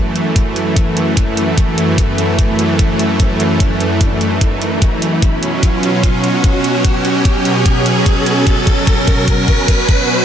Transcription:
Already playing: F#2 E3 A3, riser
0.16 closed hi-hat
0.36 kick, closed hi-hat
0.56 closed hi-hat
0.76 kick, closed hi-hat
0.97 closed hi-hat
1.17 kick, closed hi-hat
1.37 closed hi-hat
1.57 kick, closed hi-hat
1.78 closed hi-hat
1.98 kick, closed hi-hat
2.18 closed hi-hat
2.39 kick, closed hi-hat
2.59 closed hi-hat
2.79 kick, closed hi-hat
2.99 closed hi-hat
3.20 kick, closed hi-hat
3.40 closed hi-hat
3.60 kick, closed hi-hat
3.80 closed hi-hat
4.01 kick, closed hi-hat
4.21 closed hi-hat
4.41 kick, closed hi-hat
4.62 closed hi-hat
4.82 kick, closed hi-hat
5.02 closed hi-hat
5.22 B2 F#3 C#4, kick, closed hi-hat
5.43 closed hi-hat
5.63 kick, closed hi-hat
5.83 closed hi-hat
6.03 kick, closed hi-hat
6.24 closed hi-hat
6.44 kick, closed hi-hat
6.64 closed hi-hat
6.85 kick, closed hi-hat
7.05 closed hi-hat
7.25 kick, closed hi-hat
7.45 closed hi-hat
7.66 kick, closed hi-hat
7.86 closed hi-hat
8.06 kick, closed hi-hat
8.26 closed hi-hat
8.47 kick, closed hi-hat
8.67 kick, closed hi-hat
8.87 kick, closed hi-hat
9.07 kick, closed hi-hat
9.28 kick, closed hi-hat
9.48 kick, closed hi-hat
9.68 kick, closed hi-hat
9.89 kick, closed hi-hat

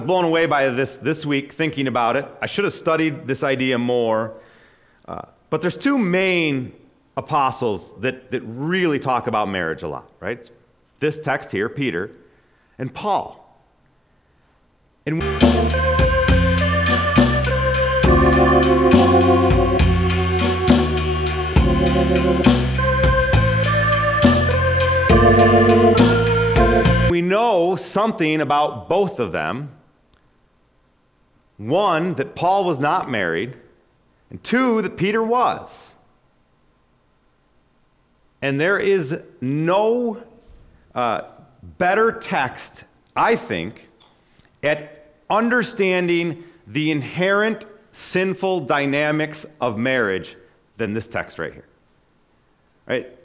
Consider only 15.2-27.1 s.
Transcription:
Already playing: D2 G4
15.40 D#2 A3 A#3 F4, snare, ride
15.70 C5, ride
15.99 kick, ride
16.28 F2 C5, kick, ride
16.58 D5, ride
16.86 snare, ride
17.15 C2, snare, ride
17.44 B4, ride
17.51 C5
17.74 ride
18.03 D2 C4 F4 F#4, kick, ride
18.08 D5
18.32 ride
18.63 ride
18.91 F#2, snare, ride
19.21 ride
19.50 F#3 C4 F4, kick, ride
19.79 F2, kick, ride
20.10 ride
20.39 snare, ride
20.68 D#2, snare, ride
20.97 ride
21.26 ride
21.56 D2 F#3 C4, kick, ride
21.60 F4
21.86 ride
22.15 ride
22.44 C2, snare, ride
22.75 C5, ride
23.04 kick, ride
23.33 A1 C5, kick, ride
23.64 D5, ride
23.92 ride
24.22 F1, snare, ride
24.48 B4, ride
24.53 C5
24.80 ride
25.09 G1 A3 A#3 F4 D5, kick, ride
25.39 ride
25.69 ride
25.95 A1 A4 A#4, ride
25.99 snare
26.26 ride
26.56 A3 A#3 F4, kick, ride
26.60 C5
26.85 A#1, kick, ride

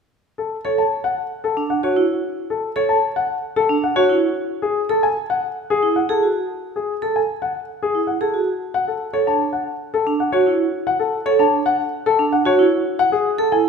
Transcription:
0.38 A4
0.65 A4 C#5
0.78 A5
1.04 F#5
1.44 A4
1.57 D4
1.70 F#5
1.83 F#4 C#5
1.96 E4
2.50 A4
2.76 A4 C#5
2.89 A5
3.16 F#5
3.56 A4
3.69 D4
3.84 F#5
3.96 F#4 C#5
4.09 E4
4.62 G#4
4.89 A4
5.03 G#5
5.30 F#5
5.70 G#4
5.83 E4
5.96 F#5
6.09 G#4 A4
6.23 F#4
6.76 G#4
7.02 A4
7.16 G#5
7.42 F#5
7.83 G#4
7.95 E4
8.07 F#5
8.21 G#4 A4
8.34 F#4
8.74 F#5
8.88 A4
9.13 A4 C#5
9.27 D4 A5
9.53 F#5
9.94 A4
10.07 D4
10.20 F#5
10.32 F#4 C#5
10.47 E4
10.87 F#5
11.00 A4
11.26 A4 C#5
11.39 D4 A5
11.66 F#5
12.06 A4
12.19 D4
12.32 F#5
12.45 F#4 C#5
12.59 E4
12.99 F#5
13.12 G#4
13.38 A4
13.52 E4 G#5

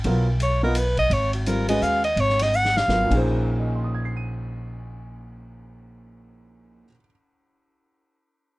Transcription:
0.04 B1 F#3 B3 F4 A#4, ride
0.40 C#5, hi-hat pedal, ride
0.63 B3 F4 A#4 D#5
0.75 B4, hi-hat pedal, ride
0.97 D#5, kick, ride
1.10 G#1 C#5, ride
1.33 F#4, ride
1.46 G3 C4 F4 A#4, hi-hat pedal, ride
1.69 G#3 C#4 F#4 B4 D#5, ride
1.81 D#2 F5, hi-hat pedal
2.04 D#5, ride
2.16 G#1 C#5, ride
2.30 snare
2.39 D#5, snare, ride
2.53 F#5, hi-hat pedal
2.65 snare
2.77 F5, snare
2.88 G#1 F#3 B3 F4 A#4, snare
3.05 A#2 A#3
3.09 A#1 C#4 D#4, kick, crash
3.14 G#4 C5
3.60 D#5
3.67 G#5
3.76 C6
3.84 D#6
3.95 G#6
4.05 C7
4.17 D#7

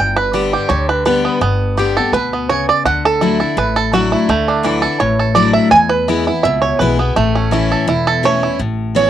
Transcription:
Already playing: G1 G2 G5
0.16 B4
0.33 D3 G3 B3 G4
0.53 G4
0.69 D2 D3 C#5
0.89 B4
1.05 D3 G3 B3 G4 B4
1.25 B3
1.41 G1 G2 B3
1.77 D3 G3 B3 G4
1.97 B3 G4 A4
2.12 D2 B2 B4
2.33 B3
2.49 C#3 C#5
2.69 D5
2.85 D2 D3 F#5
3.05 A4
3.21 F#3 A3 D4 E4
3.40 D4 E4 A4
3.57 A1 A2 B4
3.76 A4
3.93 F#3 A3 D4 E4 F#4
4.12 E4
4.29 D2 D3 A3
4.48 D4
4.63 E3 F#3 A3 D4 E4
4.82 D4 E4 A4
5.00 A1 A2 C#5
5.20 A4
5.35 F#3 A3 D4 E4 D5
5.54 E5
5.71 E2 G#5
5.90 B4
6.08 E3 G#3 B3 E4
6.27 B3 E4
6.43 C#2 B2 E5
6.62 C#5
6.79 B1 E3 G#3 B3 E4 B4
6.99 B3 E4
7.16 A1 A2 A3
7.35 C#4
7.51 E3 A3 C#4 E4
7.72 A4
7.88 E1 E2 E4
8.07 A4
8.23 E3 A3 C#4 E4 C#5
8.43 E4
8.59 A1 A2
8.95 E3 B3 C#4 E4 C#5

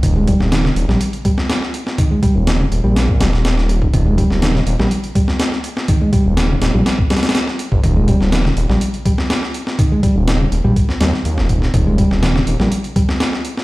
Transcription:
0.03 D#1 D#3, kick, closed hi-hat
0.16 G#3
0.27 G3, kick, closed hi-hat
0.40 D#1, snare
0.52 D#3, snare, closed hi-hat
0.65 C#3, snare
0.76 D#1, closed hi-hat
0.88 A#1 G3, snare
1.01 closed hi-hat
1.13 closed hi-hat
1.25 G3, kick, closed hi-hat
1.38 snare
1.50 snare, closed hi-hat
1.62 snare
1.74 closed hi-hat
1.87 snare
1.98 D#3, kick, closed hi-hat
2.11 G#3
2.23 G3, kick, closed hi-hat
2.35 D#1
2.47 D#3, snare, closed hi-hat
2.60 C#3
2.71 D#1, closed hi-hat
2.84 A#1 G3
2.96 snare, closed hi-hat
3.09 kick
3.20 D#1 G3, snare, closed hi-hat
3.33 snare
3.45 snare, closed hi-hat
3.58 snare
3.69 closed hi-hat
3.82 kick
3.93 D#1 D#3, kick, closed hi-hat
4.06 G#3
4.18 G3, kick, closed hi-hat
4.31 D#1, snare
4.42 D#3, snare, closed hi-hat
4.55 C#3, snare
4.67 D#1, closed hi-hat
4.79 A#1 G3, snare
4.91 closed hi-hat
5.04 closed hi-hat
5.15 G3, kick, closed hi-hat
5.28 snare
5.40 snare, closed hi-hat
5.52 snare
5.64 closed hi-hat
5.77 snare
5.88 D#3, kick, closed hi-hat
6.01 G#3
6.13 G3, kick, closed hi-hat
6.26 D#1
6.37 D#3, snare, closed hi-hat
6.50 C#3
6.62 D#1, snare, closed hi-hat
6.74 A#1 G3
6.86 snare, closed hi-hat
6.99 kick
7.10 G3, snare, closed hi-hat
7.17 snare, closed hi-hat
7.23 snare, closed hi-hat
7.29 snare, closed hi-hat
7.35 snare, closed hi-hat
7.47 snare
7.59 closed hi-hat
7.72 G1, kick
7.84 D#1 D#3, kick, closed hi-hat
7.96 G#3
8.08 G3, kick, closed hi-hat
8.21 D#1, snare
8.32 D#3, snare, closed hi-hat
8.45 C#3, snare
8.57 D#1, closed hi-hat
8.69 A#1 G3, snare
8.81 closed hi-hat
8.94 closed hi-hat
9.06 G3, kick, closed hi-hat
9.18 snare
9.30 snare, closed hi-hat
9.43 snare
9.54 closed hi-hat
9.67 snare
9.79 D#3, kick, closed hi-hat
9.92 G#3
10.03 G3, kick, closed hi-hat
10.16 D#1
10.27 D#3, snare, closed hi-hat
10.40 C#3
10.52 D#1, closed hi-hat
10.64 A#1 G3
10.76 kick, closed hi-hat
10.89 snare
11.01 D#2 G3, snare, closed hi-hat
11.13 D#2, snare
11.25 D#2, closed hi-hat
11.38 D#1, snare
11.49 kick, closed hi-hat
11.62 snare
11.74 D#1 D#3, kick, closed hi-hat
11.87 G#3
11.98 G3, kick, closed hi-hat
12.11 D#1, snare
12.23 D#3, snare, closed hi-hat
12.35 C#3, snare
12.47 D#1, closed hi-hat
12.60 A#1 G3, snare
12.72 closed hi-hat
12.84 closed hi-hat
12.96 G3, kick, closed hi-hat
13.09 snare
13.20 snare, closed hi-hat
13.33 snare
13.45 closed hi-hat
13.57 snare

